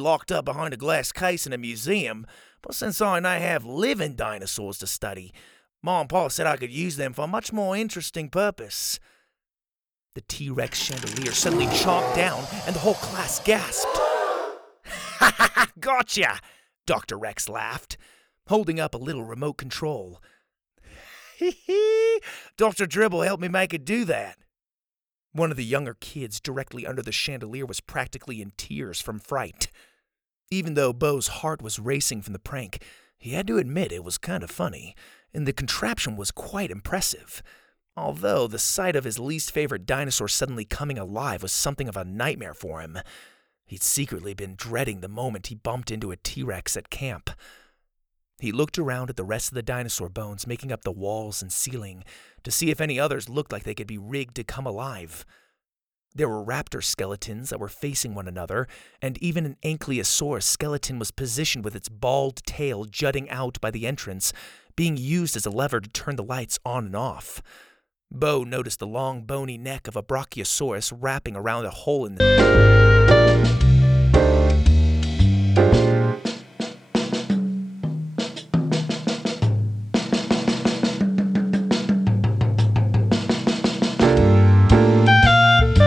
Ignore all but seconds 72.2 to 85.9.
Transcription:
Already playing: upright bass G1, clarinet C5
72.38 upright piano G#3 D4 F4 G4 C5, clarinet A#4, snare, ride
72.55 upright bass G#1, kick
73.08 upright bass A#1, upright piano G#3 D4 F4 G4 A#4, clarinet D5, kick, hi-hat pedal, ride
73.26 snare
73.43 snare
73.60 upright bass C2, kick, ride
74.14 upright bass D2, upright piano A3 D4 D#4 G4 C5, kick, hi-hat pedal, ride
74.50 ride
74.66 upright bass D#2, kick, ride
75.03 ride
75.19 upright bass G2, kick, hi-hat pedal
75.56 upright piano G#3 D4 F4 G4 C5, ride
75.71 upright bass A#2, snare
76.25 snare, hi-hat pedal
76.60 snare
76.95 snare
77.13 snare
77.30 hi-hat pedal, high tom
77.83 mid tom
78.18 snare
78.36 hi-hat pedal
78.54 mid tom
78.71 snare
78.89 snare
79.07 snare
79.25 snare
79.42 floor tom, hi-hat pedal
79.94 snare
80.12 snare
80.31 snare
80.48 snare, hi-hat pedal
80.65 snare
80.83 snare
81.01 high tom
81.18 high tom
81.35 high tom
81.53 hi-hat pedal, high tom
81.71 snare
81.89 high tom
82.07 floor tom
82.24 floor tom
82.41 floor tom
82.58 floor tom, hi-hat pedal
82.76 floor tom
82.94 floor tom
83.12 snare
83.29 snare
83.47 snare
83.64 snare, hi-hat pedal
83.82 snare
83.99 upright bass C2, upright piano A#3 D4 F4 G4 A4, snare
84.17 upright bass G2, kick, ride
84.69 upright bass A2, upright piano A#3 D4 F4 G4 A4, kick, hi-hat pedal, ride
85.06 clarinet G5, ride
85.22 upright bass A#2, kick, snare, ride
85.26 clarinet F5
85.59 clarinet A4, kick
85.75 upright bass G2, kick, hi-hat pedal, ride
85.80 clarinet D5

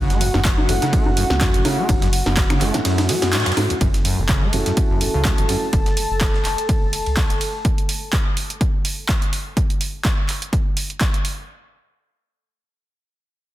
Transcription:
Already playing: analog synth bass F#1, acid bass C#3, analog synth pad F#4 F#5
0.10 acid bass A3, snare, closed hi-hat
0.21 acid bass E2, open hi-hat, ride
0.34 analog synth bass F#1, acid bass F#2, snare, high conga
0.45 kick, snare, clap, closed hi-hat, ride
0.58 acid bass F#2, high conga
0.69 acid bass F#1, analog synth bass F#1, grand piano A3 C#4 E4 F#4, open hi-hat, ride
0.82 acid bass C#3, snare, closed hi-hat, high conga
0.93 acid bass A3, kick, closed hi-hat, ride
1.06 analog synth bass F#1, acid bass E2, high conga
1.17 acid bass F#2, open hi-hat, ride
1.30 analog synth bass C#2, snare
1.41 acid bass F#2, kick, snare, clap, closed hi-hat, ride, high conga
1.54 acid bass F#1, analog synth bass F#1, closed hi-hat
1.65 acid bass C#3, grand piano A3 C#4 E4 F#4, open hi-hat, ride, high conga
1.78 acid bass A3
1.89 analog synth bass F#1, acid bass E2, kick, closed hi-hat, ride, high conga
2.02 acid bass F#2, snare, closed hi-hat
2.13 open hi-hat, ride
2.26 analog synth bass F#1, acid bass F#2, snare, high conga
2.37 acid bass F#1, kick, snare, clap, closed hi-hat, ride
2.50 acid bass C#3, finger snap, snare, closed hi-hat, high conga
2.61 analog synth bass F#1, grand piano A3 C#4 E4 F#4, acid bass A3, clap, open hi-hat, ride
2.74 acid bass E2, snare, closed hi-hat, high conga
2.85 acid bass F#2, snare, closed hi-hat, ride
2.98 snare, closed hi-hat, ride, high conga
3.09 acid bass F#3, grand piano A3 C#4 E4 F#4, snare, open hi-hat, ride
3.22 acid bass F#2, snare, closed hi-hat, ride
3.33 acid bass A2, snare, clap, closed hi-hat, ride, high conga
3.40 snare, ride
3.46 acid bass F#2, finger snap, snare, closed hi-hat, ride
3.52 snare, ride
3.57 acid bass G#2, grand piano A3 C#4 E4 F#4, snare, open hi-hat, ride, high conga
3.70 acid bass E2, closed hi-hat
3.81 analog synth bass F#1, acid bass F#2, analog synth pad A4 A5, kick, closed hi-hat, ride
3.94 snare, closed hi-hat
4.05 acid bass F#2, open hi-hat, ride
4.18 acid bass F#1, analog synth bass F#1
4.29 acid bass C#3, kick, snare, clap, closed hi-hat, ride
4.42 acid bass A3
4.53 analog synth bass F#1, acid bass E2, grand piano A3 C#4 E4 F#4, open hi-hat, ride
4.66 acid bass F#2, snare, closed hi-hat
4.77 kick, closed hi-hat, ride
4.90 analog synth bass F#1, acid bass F#2
5.01 acid bass F#1, open hi-hat, ride
5.14 analog synth bass C#2, acid bass C#3
5.25 acid bass A3, kick, snare, clap, closed hi-hat, ride
5.38 analog synth bass F#1, acid bass E2, closed hi-hat
5.49 acid bass F#2, grand piano A3 C#4 E4 F#4, open hi-hat, ride
5.73 analog synth bass F#1, kick, closed hi-hat, ride
5.86 snare, closed hi-hat
5.97 open hi-hat, ride
6.10 analog synth bass F#1
6.21 kick, snare, clap, closed hi-hat, ride
6.34 snare
6.45 analog synth bass F#1, clap, open hi-hat, ride
6.58 closed hi-hat
6.69 kick, closed hi-hat, ride
6.82 analog synth bass F#1
6.93 open hi-hat, ride
7.06 analog synth bass C#2, ride
7.17 kick, snare, clap, closed hi-hat, ride
7.30 analog synth bass F#1, closed hi-hat, ride
7.41 open hi-hat, ride
7.65 kick, closed hi-hat
7.78 closed hi-hat
7.89 open hi-hat
8.13 kick, clap, closed hi-hat
8.37 open hi-hat
8.50 closed hi-hat
8.61 kick, closed hi-hat
8.85 open hi-hat
9.09 kick, clap, closed hi-hat
9.22 closed hi-hat
9.33 open hi-hat
9.57 kick, closed hi-hat
9.70 closed hi-hat
9.81 open hi-hat
10.05 kick, clap, closed hi-hat
10.29 clap, open hi-hat
10.42 closed hi-hat
10.53 kick, closed hi-hat
10.77 open hi-hat
10.90 closed hi-hat
11.01 kick, clap, closed hi-hat
11.14 closed hi-hat
11.25 open hi-hat

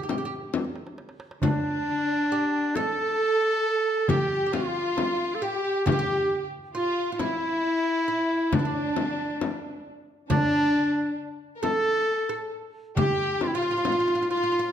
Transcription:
Already playing: violin section G4, clarinet G4
0.03 oud G4
0.09 oud G4, darbuka tek, frame drum
0.18 oud G4
0.25 oud G4
0.53 darbuka tek, frame drum
0.65 darbuka ka
0.76 darbuka tek
0.87 darbuka ka
0.98 darbuka tek
1.09 darbuka ka
1.20 darbuka tek
1.31 darbuka ka
1.42 clarinet D4, violin section D4, oud D4, darbuka dum, frame drum
2.31 oud G4, darbuka ka
2.75 clarinet A4, oud A4, violin section A4, darbuka tek, frame drum
4.08 clarinet G4, oud G4, violin section G4, darbuka dum, frame drum
4.46 oud G4
4.52 oud F4, clarinet F4, violin section F4, darbuka tek, frame drum
4.97 darbuka tek, frame drum
5.35 clarinet A4
5.42 oud G4, clarinet G4, violin section G4, darbuka ka
5.86 oud G4, violin section G4, clarinet G4, darbuka dum, frame drum
5.92 oud F4
5.99 oud G4
6.75 oud F4, violin section F4, clarinet F4
7.12 oud F4, clarinet F4
7.19 oud E4, clarinet E4, violin section E4, darbuka tek, frame drum
8.08 oud E4
8.52 oud D4, violin section D4, clarinet D4, darbuka dum, frame drum
8.59 oud E4
8.65 oud D4
8.97 darbuka tek, frame drum
9.41 darbuka tek, frame drum
9.86 darbuka ka
10.30 oud D4, clarinet D4, violin section D4, darbuka dum, frame drum
11.19 darbuka ka
11.56 violin section A#4
11.63 oud A4, violin section A4, clarinet A4, darbuka tek, frame drum
12.29 oud A4
12.96 oud G4, violin section G4, clarinet G4, darbuka dum, frame drum
13.41 clarinet F4, darbuka tek, frame drum
13.48 clarinet E4
13.55 oud F4, violin section F4, clarinet F4
13.62 oud F4
13.71 oud F4
13.77 oud F4
13.85 oud F4, darbuka tek, frame drum
13.92 oud F4
14.00 oud F4
14.08 oud F4
14.15 oud F4
14.22 oud F4
14.30 violin section F4, oud F4, clarinet F4, darbuka ka
14.37 oud F4
14.44 oud F4
14.52 oud F4
14.59 oud F4

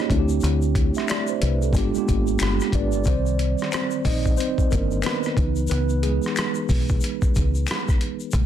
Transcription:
Already playing: tine electric piano A#3 C#4 D#4 F4 G4 G#4 C5 C#5 D#5
0.08 fingered electric bass D2, tine electric piano A3 C4 D4 E4 F#4, kick, closed hi-hat
0.19 tine electric piano G4
0.29 shaker
0.41 fingered electric bass D2, closed hi-hat, shaker
0.62 shaker
0.75 kick, closed hi-hat
0.95 tine electric piano E5, cross-stick, shaker
1.08 tine electric piano D5, finger snap, cross-stick, closed hi-hat, shaker
1.27 tine electric piano C5, shaker
1.42 fingered electric bass C2, tine electric piano B4, closed hi-hat
1.62 tine electric piano A4, shaker
1.73 fingered electric bass G1, tine electric piano G#3 B3 D4 F4, kick, closed hi-hat, shaker
1.78 tine electric piano G4
1.94 tine electric piano G#3 A#3 D4 F4, muted fingered electric bass stroke, shaker
1.98 tine electric piano B3 G4
2.08 fingered electric bass G#1, kick, closed hi-hat, shaker
2.27 shaker
2.39 fingered electric bass G1, finger snap, cross-stick, closed hi-hat, shaker
2.60 tine electric piano G4, cross-stick, shaker
2.72 fingered electric bass G#1, tine electric piano D4 B4 D5, kick, closed hi-hat
2.92 fingered electric bass G1, tine electric piano D5, shaker
3.04 fingered electric bass C2, tine electric piano D#3 G3, kick, closed hi-hat, shaker
3.08 tine electric piano C4 C5 D5
3.26 shaker
3.39 closed hi-hat
3.58 cross-stick, shaker
3.72 tine electric piano C4 C5, finger snap, cross-stick, closed hi-hat, shaker
3.91 shaker
4.05 fingered electric bass A#1, tine electric piano D#4 D#5, kick, open hi-hat, shaker
4.26 kick, shaker
4.37 tine electric piano C4 C5, closed hi-hat, shaker
4.58 kick, shaker
4.71 fingered electric bass G1, tine electric piano D#3 A#3 D4 A#4, kick, closed hi-hat, shaker
4.91 shaker
5.02 tine electric piano B3 B4, finger snap, closed hi-hat, shaker
5.06 cross-stick
5.23 cross-stick, shaker
5.37 fingered electric bass C#2, tine electric piano E3 B3 D#4, kick, closed hi-hat
5.56 shaker
5.67 fingered electric bass C#2, tine electric piano B4, closed hi-hat, shaker
5.72 tine electric piano B3
5.89 shaker
6.03 tine electric piano G#3 G#4, closed hi-hat
6.22 cross-stick, shaker
6.36 finger snap, cross-stick, closed hi-hat, shaker
6.54 shaker
6.69 fingered electric bass B1, kick, open hi-hat, shaker
6.89 kick, shaker
7.01 closed hi-hat, shaker
7.22 muted fingered electric bass stroke, kick, shaker
7.35 fingered electric bass C#2, kick, closed hi-hat, shaker
7.55 shaker
7.67 finger snap, closed hi-hat, shaker
7.71 cross-stick
7.88 kick, cross-stick, shaker
8.01 closed hi-hat
8.20 shaker
8.31 fingered electric bass A#1, tine electric piano C#3 G#3 A#3, kick, closed hi-hat, shaker

